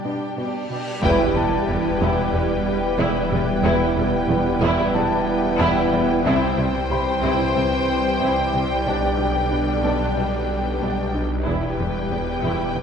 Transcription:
Already playing: G3 D4 G4 D5, reverse cymbal
0.04 B2 G3 D4 G4 G5
0.37 B2 G3 B3 D4 G4 G5
0.70 B2 G3 D4 G4 G5
1.02 E1 E2 E3 G3 B3 E4 G4 B4 G5, impact
1.36 E1 E2 G3 B3 A5
1.68 E1 E2 B3
2.00 E1 E2 E3 E4
2.33 E1 E2 G3 B3
2.98 E1 E2 E3 E4
3.31 E1 E2 G3 B3
3.64 E1 E2 E3 E4
3.96 E1 E2 G3 B3
4.29 E1 E2 B3
4.61 E1 E2 E4
4.94 E1 E2 G3 B3 A5
5.59 E1 E2 E3 E4
5.92 E1 E2 G3 B3
6.24 C2 C3 E3 G3 C4 E4 G4 C5 G5
6.57 C2 C3 G3
6.90 C2 C3 G3 C4 B5
7.22 C2 C3 E4
7.55 C2 C3 G3
8.20 C2 C3 E4
8.53 C2 C3 G3
8.85 B1 B2 D3 G3 B3 D4 B4 D5
9.18 B1 B2 G3 D4 G5
9.51 B1 B2 B3 D4
9.83 B1 B2 G3 D4 A4 A5
10.15 B1 B2 G3 D4
10.81 B1 B2 G3 D4
11.13 B1 B2 G3 D4
11.45 E1 E2 E3 G3 B3 E4 G4 B4 G5
11.78 E1 E2 G3 B3
12.10 E1 E2 B3
12.43 E1 E2 E3 E4
12.76 E1 E2 G3 B3

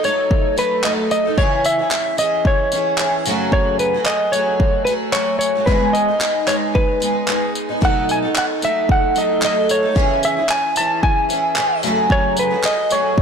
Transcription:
0.03 F#3 A3 D#4 A4 C#5, tambourine
0.31 kick
0.56 F#3 A3 D#4 A4 B4, tambourine
0.83 F#3 A3 D#4 A4 D#5, clap
1.11 D#5, tambourine
1.26 A3 D#4 A4
1.38 C#3 E3 C#4 E4 G#4 C#5, kick
1.65 E5, tambourine
1.79 C#4 E4 G#4
1.91 clap
2.17 E3 C#4 E4 G#4 D#5, tambourine
2.45 C#5, kick
2.72 E3 C#4 E4 G#4, tambourine
2.98 E3 C#4 E4 G#4, clap
3.26 F#2 C#3 F#3 A3 F#4 G#4, tambourine
3.52 C#5, kick
3.79 B4, tambourine
3.94 F#3 A3 F#4 G#4
4.06 D#5, clap
4.32 F#3 A3 F#4 G#4 C#5, tambourine
4.60 kick
4.85 F#3 A3 F#4 B4, tambourine
4.89 G#4
5.13 F#3 A3 F#4 G#4 C#5, clap
5.39 C#5, tambourine
5.55 F#3 A3 F#4 G#4
5.66 G#2 E3 G#3 B3 D#4 G#4 B4, kick
5.93 D#5, tambourine
6.08 G#3 B3 D#4 G#4
6.21 clap
6.47 G#3 B3 D#4 G#4 C#5, clap, tambourine
6.75 B4, kick
7.00 G#3 B3 D#4 G#4, tambourine
7.27 G#3 B3 D#4 G#4, clap
7.55 tambourine
7.69 G#3 B3 D#4 G#4
7.80 B2 F#3 A3 D#4 A4, kick
7.85 F#5
8.09 G#5, tambourine
8.22 A3 D#4 A4
8.36 F#5, clap
8.61 F#3 A3 D#4 A4 E5, tambourine
8.89 F#5, kick
9.15 F#3 A3 D#4 A4 D#5, tambourine
9.41 F#3 A3 D#4 A4 D#5, clap
9.69 C#5, tambourine
9.83 A3 D#4 A4
9.95 C#3 E3 C#4 E4 G#4, kick
10.23 E5, tambourine
10.37 C#4 E4 G#4
10.49 G#5, clap
10.76 E3 C#4 E4 G#4 A5, tambourine
11.03 G#5, kick
11.29 E3 C#4 E4 G#4, tambourine
11.56 E3 C#4 E4 G#4, clap
11.83 F#2 C#3 F#3 A3 F#4 G#4, tambourine
12.10 C#5, kick
12.37 B4, tambourine
12.51 F#3 A3 F#4 G#4
12.64 D#5, clap
12.89 F#3 A3 F#4 G#4 C#5, tambourine
13.18 kick

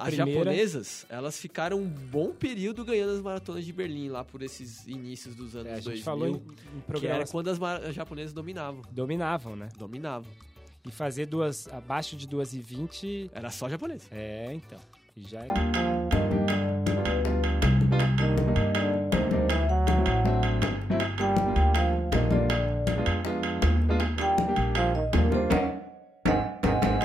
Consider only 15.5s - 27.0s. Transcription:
Already playing: G3 A#3 D4 F4
15.56 D#2, high bongo, high conga, high timbale
15.74 F3 F5, high bongo, high conga, high timbale
15.94 high conga
16.11 G2 D#3 G3 A#3 D4 F4 D#5, high bongo, low bongo, high conga, high timbale
16.30 G3 A#3 D4 G4, high bongo, high conga
16.48 D3 D5, high bongo, high conga, high timbale
16.69 high conga
16.86 high bongo, high conga, high timbale
16.95 G3 B3 D4 F4
17.05 D2 B2 B4, high bongo, high conga, high timbale
17.24 G3 B3 D4 F4, high bongo, high conga
17.43 high bongo, high conga, high timbale
17.62 C2, high bongo, low bongo, high conga, high timbale
17.81 high bongo, high conga
17.91 G3 B3 D4 F4
17.99 high bongo, high conga, high timbale
18.18 D#3 G3 A#3 D4 D#4 D#5, high bongo, high conga, high timbale
18.37 high bongo, high conga
18.45 G3 A#3 D4 D#4
18.56 G2, high bongo, high conga, high timbale
18.75 D3 D5, high bongo, high conga, high timbale
18.94 high conga
19.12 D2 C3 G3 A#3 D4 D#4 C5, high bongo, low bongo, high conga, high timbale
19.31 G3 A#3 D4 D#4, high bongo, high conga
19.49 E3 E5, high bongo, high conga, high timbale
19.69 F#3 F#5, high conga
19.87 high bongo, high conga, high timbale
19.97 F#3 A3 C4 E4
20.06 A1, high bongo, high conga, high timbale
20.24 F#3 A3 C4 D4, high bongo, high conga
20.43 high bongo, high conga, high timbale
20.62 G1, high bongo, low bongo, high conga, high timbale
20.81 high bongo
20.90 F#3 A3 C4 E4
20.99 high bongo, high conga, high timbale
21.18 G3 A#3 D4 F4 G5, high bongo, high conga, high timbale
21.37 high bongo, high conga
21.45 G3 A#3 D4 F4
21.56 D2, high bongo, high conga, high timbale
21.75 F3 F5, high bongo, high conga, high timbale
21.93 high conga
22.11 A#1 D#3 G3 A#3 D4 F4 D#5, high bongo, low bongo, high conga, high timbale, low timbale
22.30 D3 G3 A#3 D4 F4 D5, high bongo, high conga
22.49 high bongo, high conga, high timbale
22.69 high conga
22.87 high bongo, high conga, high timbale
22.96 G#3 B3 D4 F4
23.06 F2, high bongo, high conga, high timbale
23.25 G#3 B3 D4 F4, high bongo, high conga
23.43 high bongo, high conga, high timbale
23.62 D#2, high bongo, low bongo, high conga, high timbale, low timbale
23.82 high bongo
23.89 G#3 B3 D4 F4
24.00 high bongo, high conga, high timbale
24.17 G3 A#3 D4 F4, high bongo, high conga, high timbale
24.21 G5
24.38 high bongo, high conga
24.47 G3 A#3 D4 G4
24.56 A#1, high bongo, high conga, high timbale
24.75 F3 F5, high bongo, high conga, high timbale
24.95 D#3 D#5, high conga
25.12 D#2 A#2 G3 A#3 D4 F4 A#4, high bongo, low bongo, high conga, high timbale, low timbale
25.30 C3 G3 A#3 D4 F4, high bongo, high conga
25.35 C5
25.50 D#2 D#3 A#3 C#4 D#4 C#5 D#5 F#5, low bongo, high conga, high timbale
26.25 G#1 D#3 G#3 C4 D#4 D#5 F#5 G#5, low bongo, high conga, high timbale
26.63 G#1 D#3 G#3 C4 D#4 D#5 F#5 G#5, low bongo, high conga, high timbale
26.82 G#1 D#3 G#3 C4 D#4 D#5 F#5 G#5, low bongo, high conga, high timbale
27.00 G#3 A#3 D#4 F4, high conga, high timbale

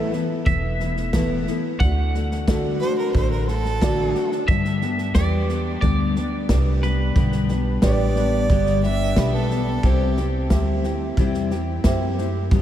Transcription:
Already playing: A2 E3 A3 B3 E4 A4 B4
0.12 A3 B3 E4, snare
0.46 E1 E3 A3 B3 E4 E5, kick, snare
0.80 A3 B3 E4, snare
0.96 snare
1.13 A2 E3 A3 B3 E4 A4 B4, kick, snare, hi-hat pedal
1.47 A3 B3 E4, snare
1.80 D2 D3 A3 D4 F#4 F#5, kick, snare
2.14 A3 D4 F#4, snare
2.31 snare
2.48 D3 A3 D4 F#4 A4 D5, kick, snare, hi-hat pedal
2.80 A3 D4 F#4 C5, snare
2.98 A#4
3.14 A1 D3 A3 D4 F#4 C5, kick, snare
3.31 A#4
3.48 A3 D4 F#4 A4, snare
3.65 snare
3.82 D3 A3 D4 F#4 A4 D5, kick, snare, hi-hat pedal
4.14 A3 D4 F#4, snare
4.32 snare
4.48 G2 D3 G3 B3 D4 G4 E5, kick, snare
4.65 snare
4.81 G3 B3 D4 G4, snare
4.98 snare
5.15 E2 G3 B3 G4 B4 D5, kick, snare, hi-hat pedal
5.48 G3 B3 D4 G4, snare
5.81 D2 G2 D3 G3 B3 D4 G4 D5, kick, snare
6.16 G3 B3 D4 G4, snare
6.49 C2 G3 B3 D4 G4 B4 D5, kick, snare, hi-hat pedal
6.82 G3 B3 D4 G4 B4, snare
7.15 B1 G2 D3 G3 B3 D4 G4, kick, snare
7.32 snare
7.48 G3 B3 D4 G4, snare
7.82 A1 G3 B3 D4 G4 B4 D5, kick, snare, hi-hat pedal
8.16 G3 B3 D4 G4, snare
8.49 G1 G2 D3 G3 B3 D4 G4, kick, snare
8.66 snare
8.83 G3 B3 D4 G4 E5, snare
9.16 B1 G3 B3 D4 G4 B4 E5, kick, snare, hi-hat pedal
9.34 A4
9.50 G3 B3 D4 G4, snare
9.83 C2 C3 G3 C4 E4 G4, kick, snare
10.17 C4 E4 G4, snare
10.50 D2 G3 C4 E4 G4 C5 E5, kick, snare, hi-hat pedal
10.83 C4 E4 G4, snare
11.17 E2 C3 G3 C4 E4 G4, kick, snare
11.34 snare
11.51 C4 E4 G4, snare
11.84 F#2 C4 E4 G4 C5 E5, kick, snare, hi-hat pedal
12.18 C4 E4 G4, snare
12.51 G2 D3 G3 B3 D4 G4, kick, snare

